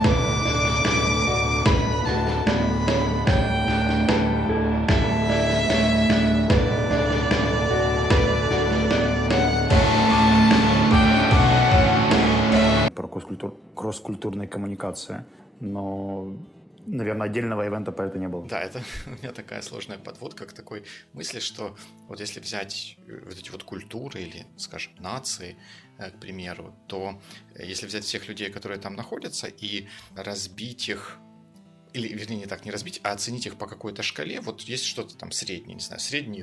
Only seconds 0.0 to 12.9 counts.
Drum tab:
CC |----------------|----------------|----------------|x-x-x-x-x-x-x-x-|
SD |o-ooo---o-ooo-o-|o-ooo---o-ooo-o-|o-ooo---o-ooo-o-|----o-------o---|
BD |o-------o-------|o-------o-------|o-------o-------|o-----o-o-o-----|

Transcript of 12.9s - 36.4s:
по кросс-культурной коммуникации, но наверное, отдельного ивента по это не было. Да, это у меня такая сложная подводка к такой мысли, что вот если взять э, вот эти вот культуры или, скажем, нации, э, к примеру, то э, если взять всех людей, которые там находятся, и разбить их или, вернее, не так, не разбить, а оценить их по какой-то шкале. Вот есть что-то там среднее, не знаю, средний